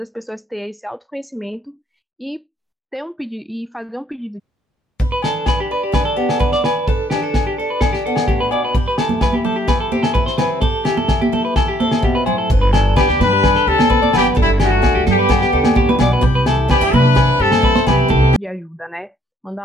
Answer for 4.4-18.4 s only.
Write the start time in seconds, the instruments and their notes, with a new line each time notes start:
5.00 steel-string acoustic guitar G2 B4, kick
5.12 clean electric guitar B4
5.22 steel-string acoustic guitar D4, clean electric guitar A4, snare, low agogo
5.46 steel-string acoustic guitar G3, clean electric guitar B4, kick, snare, low agogo
5.60 clean electric guitar G4
5.71 clean electric guitar B4, steel-string acoustic guitar D5
5.83 clean electric guitar G4
5.92 steel-string acoustic guitar D3 D4, clean electric guitar B4, kick, snare, low agogo
6.05 clean electric guitar A4
6.16 steel-string acoustic guitar B3, clean electric guitar G4
6.29 clean electric guitar A4, snare, low agogo
6.40 steel-string acoustic guitar G3 D4, clean electric guitar B4, kick
6.52 clean electric guitar D5, snare
6.64 clean electric guitar B4, snare, low agogo
6.88 steel-string acoustic guitar G2 B4, clean electric guitar A4, kick
7.10 steel-string acoustic guitar D4, clean electric guitar G4, snare, low agogo
7.23 clean electric guitar A4
7.34 steel-string acoustic guitar G3, kick, snare, low agogo
7.47 clean electric guitar G4
7.58 clean electric guitar A4, steel-string acoustic guitar D5
7.70 clean electric guitar B4
7.81 steel-string acoustic guitar D3 D4, clean electric guitar A4, kick, snare, low agogo
7.93 clean electric guitar G4, snare
8.06 steel-string acoustic guitar B3, clean electric guitar A4
8.16 snare, low agogo
8.28 steel-string acoustic guitar A2, clean electric guitar G4, kick
8.40 clean electric guitar B4
8.51 steel-string acoustic guitar B2, clean electric guitar D5, low agogo
8.64 clean electric guitar B4
8.75 steel-string acoustic guitar C3 G4, kick
8.88 clean electric guitar B4
8.98 steel-string acoustic guitar E4, clean electric guitar A4, snare, low agogo
9.09 high conga, low conga
9.21 steel-string acoustic guitar G3, clean electric guitar B4, kick, snare, low agogo
9.33 clean electric guitar G4, high conga
9.44 steel-string acoustic guitar G4, clean electric guitar A4, low conga
9.56 clean electric guitar G4
9.68 steel-string acoustic guitar E4, clean electric guitar B4, muted steel-string acoustic guitar stroke, kick, snare, low agogo
9.80 clean electric guitar A4
9.92 steel-string acoustic guitar C4, clean electric guitar G4, high conga
10.03 clean electric guitar A4, snare, low agogo
10.14 steel-string acoustic guitar G3 E4, clean electric guitar B4, kick
10.26 clean electric guitar C5, snare
10.38 steel-string acoustic guitar C4, clean electric guitar B4, snare, low conga, low agogo
10.61 steel-string acoustic guitar C3 G4, clean electric guitar A4, kick
10.85 steel-string acoustic guitar E4, clean electric guitar G4, snare, low agogo
10.97 clean electric guitar A4, high conga
11.08 steel-string acoustic guitar G3, kick, snare, low agogo
11.21 clean electric guitar G4, high conga
11.32 steel-string acoustic guitar G4, clean electric guitar A4, low conga
11.45 clean electric guitar B4
11.56 steel-string acoustic guitar G2 E4, clean electric guitar A4, kick, snare, low agogo
11.68 clean electric guitar G4
11.80 steel-string acoustic guitar C4, clean electric guitar A4, high conga
11.91 snare, low agogo
12.02 steel-string acoustic guitar B2, clean electric guitar G4, kick
12.15 clean electric guitar B4
12.26 steel-string acoustic guitar A2, clean electric guitar C5, low conga, low agogo
12.38 clean electric guitar A4
12.50 upright bass G1, steel-string acoustic guitar B4, muted steel-string acoustic guitar stroke, kick
12.61 clean electric guitar B4
12.73 steel-string acoustic guitar D4, clean electric guitar A4, snare, low agogo
12.96 steel-string acoustic guitar G3 D4, horn section B3 G4, clean electric guitar B4, kick, snare, low agogo
13.09 upright bass D2, clean electric guitar G4, snare
13.20 upright bass G2, horn section D4 B4, clean electric guitar B4, snare, high conga, low conga
13.33 clean electric guitar G4
13.43 steel-string acoustic guitar D3, clean electric guitar B4, kick, snare, low agogo
13.55 clean electric guitar A4, snare
13.67 upright bass D2, horn section C4 A4, steel-string acoustic guitar D4, clean electric guitar G4
13.78 clean electric guitar A4, snare, high conga, low agogo
13.90 steel-string acoustic guitar G3, clean electric guitar B4, kick
14.02 clean electric guitar D5, high conga
14.13 upright bass G1, steel-string acoustic guitar B3, horn section B3 G4, clean electric guitar B4, snare, low conga, low agogo
14.35 upright bass G1, steel-string acoustic guitar G2 D4, clean electric guitar A4, kick
14.40 horn section G3 E4
14.60 horn section A3 F#4, steel-string acoustic guitar D4, clean electric guitar G4, snare, low agogo
14.71 clean electric guitar A4
14.82 steel-string acoustic guitar G3 D4, kick, snare, low agogo
14.95 upright bass D2, clean electric guitar G4
15.06 upright bass G2, horn section B3 G4, clean electric guitar A4, snare, low conga
15.19 clean electric guitar B4
15.29 steel-string acoustic guitar B3, clean electric guitar A4, muted steel-string acoustic guitar stroke, kick, snare, low agogo
15.41 clean electric guitar G4, snare
15.52 upright bass D2, steel-string acoustic guitar D4, clean electric guitar A4
15.64 snare, high conga, low agogo
15.75 steel-string acoustic guitar A2, clean electric guitar G4, kick
15.89 clean electric guitar B4, high conga
15.99 upright bass B1, steel-string acoustic guitar B2, clean electric guitar D5, snare, low conga, low agogo
16.13 clean electric guitar B4
16.21 upright bass C2, steel-string acoustic guitar C3 G4, kick
16.35 clean electric guitar B4
16.46 steel-string acoustic guitar E4, clean electric guitar A4, snare, low agogo
16.68 steel-string acoustic guitar G3 D4, horn section C4 G4, clean electric guitar B4, kick, snare, low agogo
16.81 upright bass G2, steel-string acoustic guitar E4, clean electric guitar G4
16.94 upright bass C3, horn section D4 B4, clean electric guitar B4, high conga, low conga
17.06 muted clean electric guitar stroke
17.15 steel-string acoustic guitar G2 C4, clean electric guitar B4, kick, snare, low agogo
17.40 upright bass G2, horn section C4 A4, steel-string acoustic guitar E4, clean electric guitar G4
17.52 clean electric guitar A4, snare, high conga, low agogo
17.62 steel-string acoustic guitar G3, clean electric guitar B4, kick
17.75 clean electric guitar C5, snare, high conga
17.86 upright bass C2, horn section B3 G4, steel-string acoustic guitar C4, clean electric guitar B4, snare, low conga, low agogo
18.08 upright bass C2, steel-string acoustic guitar C3 E4, clean electric guitar A4, kick
18.33 steel-string acoustic guitar D4, clean electric guitar G4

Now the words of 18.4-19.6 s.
de ajuda, né? Mandar